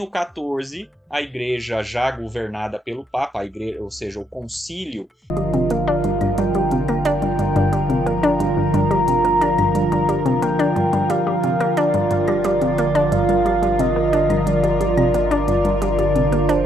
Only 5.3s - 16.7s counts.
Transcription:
Already playing: G1 D3 F3 F4 A#4 D#5
5.37 G3, closed hi-hat
5.54 C3, closed hi-hat
5.70 A#3 F5, closed hi-hat
5.88 D4
6.04 G2, closed hi-hat
6.21 G2, closed hi-hat, claves
6.38 G2 G5, closed hi-hat
6.55 G3, closed hi-hat
6.71 C3, closed hi-hat
6.88 A#3, closed hi-hat, claves
7.05 D4 G5, closed hi-hat
7.22 G2, closed hi-hat
7.39 G2, closed hi-hat
7.56 G2, closed hi-hat
7.73 G3, closed hi-hat
7.89 C3, closed hi-hat
8.06 A#3 A#5, closed hi-hat
8.23 D4, closed hi-hat
8.40 G2, closed hi-hat
8.57 G2
8.74 G2, closed hi-hat
8.91 G3, closed hi-hat, claves
9.08 C3, closed hi-hat
9.25 A#3, closed hi-hat
9.41 D4, closed hi-hat, claves
9.58 G2, closed hi-hat, claves
9.75 G2, closed hi-hat
9.92 G2, closed hi-hat
10.09 G3, closed hi-hat
10.26 C3, closed hi-hat
10.42 A#3 G5, closed hi-hat
10.59 D4, closed hi-hat
10.76 G2, closed hi-hat
10.93 G2, closed hi-hat
11.10 G1 G3 F5, closed hi-hat
11.27 G3
11.44 C3, closed hi-hat
11.60 A#3, closed hi-hat, claves
11.77 D4 D5, closed hi-hat
11.94 G2, closed hi-hat
12.11 G2, closed hi-hat
12.28 G3, closed hi-hat, claves
12.44 G3 D5, closed hi-hat
12.62 C3, closed hi-hat
12.78 A#3, closed hi-hat
12.95 D4, closed hi-hat
13.12 G2 F5, closed hi-hat
13.29 G2, closed hi-hat
13.46 G3, closed hi-hat
13.62 G3, closed hi-hat
13.79 C3 D#5, closed hi-hat
13.96 A#3
14.13 D4, closed hi-hat
14.30 G2, closed hi-hat, claves
14.47 G2 D5, closed hi-hat
14.64 G3, closed hi-hat
14.81 G3, closed hi-hat
14.97 C3, closed hi-hat, claves
15.14 A#3 D5, closed hi-hat
15.31 D4, closed hi-hat
15.48 G2, closed hi-hat
15.65 G2, closed hi-hat
15.82 G3 D5, closed hi-hat
15.99 G3, closed hi-hat
16.16 C3, closed hi-hat
16.32 A#3, closed hi-hat
16.49 D4 C5, closed hi-hat

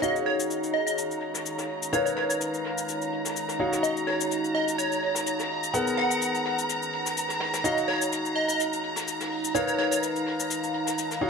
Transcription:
Already playing: D#4 G#4 C#5
0.02 D#4 F#4 C#5 D#5 F5 A#5, closed hi-hat, shaker
0.15 closed hi-hat, shaker
0.26 C#5, snare, closed hi-hat
0.40 shaker
0.50 closed hi-hat, shaker
0.63 shaker
0.74 D#5, closed hi-hat
0.87 D#5 F5, closed hi-hat, shaker
0.98 closed hi-hat, shaker
1.10 closed hi-hat, shaker
1.21 closed hi-hat
1.34 snare, shaker
1.45 closed hi-hat, shaker
1.58 snare, shaker
1.69 open hi-hat
1.83 shaker
1.93 D#4 A#4 B4 C#5 F5, closed hi-hat, shaker
2.06 C#5, shaker
2.16 C#5, snare, closed hi-hat
2.29 C#5, shaker
2.41 closed hi-hat, shaker
2.53 closed hi-hat, shaker
2.64 snare, closed hi-hat
2.78 shaker
2.89 closed hi-hat, shaker
3.02 shaker
3.12 closed hi-hat
3.25 snare, shaker
3.36 closed hi-hat, shaker
3.48 snare, shaker
3.59 D#4 F#4 C#5 F5, closed hi-hat
3.72 snare, shaker
3.83 D#5, closed hi-hat, shaker
3.96 closed hi-hat, shaker
4.07 C#5, snare, closed hi-hat
4.21 shaker
4.30 closed hi-hat, shaker
4.44 shaker
4.55 D#5, closed hi-hat
4.68 closed hi-hat, shaker
4.78 C#5, closed hi-hat, shaker
4.92 closed hi-hat, shaker
5.03 closed hi-hat
5.15 snare, shaker
5.26 closed hi-hat, shaker
5.39 snare, shaker
5.50 open hi-hat
5.63 shaker
5.73 B3 G#4 A#4 F#5, closed hi-hat, shaker
5.87 shaker
5.97 F#5, snare, closed hi-hat
6.10 F#5, shaker
6.20 closed hi-hat, shaker
6.33 closed hi-hat, shaker
6.45 snare, closed hi-hat
6.59 F#5, shaker
6.69 closed hi-hat, shaker
6.82 shaker
6.93 closed hi-hat
7.05 snare, shaker
7.17 closed hi-hat, shaker
7.29 snare, shaker
7.40 snare, closed hi-hat
7.53 snare, closed hi-hat, shaker
7.64 D#4 F#4 C#5 D#5 F5, closed hi-hat, shaker
7.77 closed hi-hat, shaker
7.88 C#5, snare, closed hi-hat
8.02 shaker
8.12 closed hi-hat, shaker
8.25 shaker
8.36 D#5, closed hi-hat
8.48 D#5 F5, closed hi-hat, shaker
8.60 closed hi-hat, shaker
8.73 closed hi-hat, shaker
8.83 closed hi-hat
8.96 snare, shaker
9.07 closed hi-hat, shaker
9.20 snare, shaker
9.32 open hi-hat
9.44 shaker
9.54 D#4 A#4 B4 C#5 F5, closed hi-hat, shaker
9.67 C#5, shaker
9.78 C#5, snare, closed hi-hat
9.91 C#5, shaker
10.03 closed hi-hat, shaker
10.16 closed hi-hat, shaker
10.26 snare, closed hi-hat
10.40 shaker
10.50 closed hi-hat, shaker
10.64 shaker
10.74 closed hi-hat
10.86 snare, shaker
10.98 closed hi-hat, shaker
11.11 snare, shaker
11.21 D#4 F#4 C#5 F5, closed hi-hat

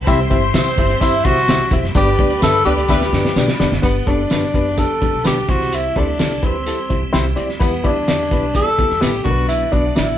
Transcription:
Already playing: E3
0.07 C2 C3 G3 C4 E4 G4 C5 E5 C6, kick, closed hi-hat, tambourine
0.30 G1 C4 E4 G4 C5 E5, kick, closed hi-hat
0.54 C3 C4 E4 G4 C5 E5, snare, closed hi-hat, tambourine
0.67 snare
0.78 G1 C4 E4 G4 C5 E5, kick, closed hi-hat
0.90 closed hi-hat
1.01 G1 C4 E4 G4 C5 E5, kick, closed hi-hat, tambourine
1.25 C3 C4 E4 F#4 G4 C5 E5, kick, closed hi-hat
1.37 snare
1.48 C2 C4 E4 G4 C5 E5, snare, closed hi-hat, tambourine
1.71 E1 C4 E4 G4 C5 E5, kick, closed hi-hat
1.83 F#1, snare
1.94 G1 G2 D3 B3 D4 G4 B4 D5 B5, kick, closed hi-hat, tambourine
2.19 D2 B3 D4 G4 B4 D5, kick, closed hi-hat
2.31 closed hi-hat
2.42 G2 B3 D4 G4 A4 B4 E5, snare, closed hi-hat, tambourine
2.54 snare
2.65 D2 G3 B3 D4 G4 B4 D5, closed hi-hat
2.78 closed hi-hat
2.88 D2 G3 B3 D4 G4 B4 E5, kick, snare, tambourine
3.01 snare
3.13 G2 B3 D4 G4 B4 D5, snare
3.25 snare
3.36 B2 B3 D4 G4 B4 D5, snare, tambourine
3.48 snare
3.60 E1 B3 D4 G4 B4 D5, snare
3.72 F#1, snare
3.82 G1 G2 D3 G3 B3 D4 G4 B4, kick, closed hi-hat, tambourine
4.07 F#1 B3 D4 G4 A4, kick, closed hi-hat
4.30 G1 B3 D4 G4 B4, snare, closed hi-hat, tambourine
4.43 snare
4.54 F#1 B3 D4 G4 B4, kick, closed hi-hat
4.77 B3 D4 G4 A4, kick, closed hi-hat, tambourine
5.01 A1 B3 D4 G4 A4, kick, closed hi-hat
5.13 B1
5.24 B1 B3 D4 G4 B4, snare, closed hi-hat, tambourine
5.48 C2 C3 E3 C4 E4 F#4 G4 C5, kick, closed hi-hat
5.61 snare
5.72 E4, closed hi-hat, tambourine
5.96 D2 C4 D4 E4 G4 A4, kick, closed hi-hat
6.19 C2 C4 E4 G4 A4, snare, closed hi-hat, tambourine
6.32 snare
6.42 D2 C4 E4 G4 B4, kick, closed hi-hat
6.66 C4 E4 G4 A4, closed hi-hat, tambourine
6.89 C2 C4 E4 G4 C5, kick, closed hi-hat
7.01 E2
7.12 C2 C4 E4 G4 C5, snare, closed hi-hat, tambourine
7.36 D2 C4 E4 G4 D5, closed hi-hat
7.49 snare
7.60 E2 E3 B3 E4 G4 B4, kick, closed hi-hat, tambourine
7.84 D2 B3 D4 E4 G4 D5, kick, closed hi-hat
8.08 E2 B3 E4 G4 D5, snare, closed hi-hat, tambourine
8.31 B1 B3 E4 G4 B4, kick, closed hi-hat
8.54 B3 E4 G4 A4 D5, kick, closed hi-hat, tambourine
8.78 D2 B3 E4 G4 A4, kick, closed hi-hat
8.90 E2, snare
9.00 A1 B3 E4 G4 B4, snare, closed hi-hat, tambourine
9.24 B1 B2 D3 F#3 B3 D4 F#4 A#4, kick, open hi-hat
9.31 B4
9.48 E4, closed hi-hat, tambourine
9.72 B1 B3 D4 F#4 D5, kick, closed hi-hat
9.96 A1 B3 D4 E4 F#4 D5, snare, closed hi-hat, tambourine

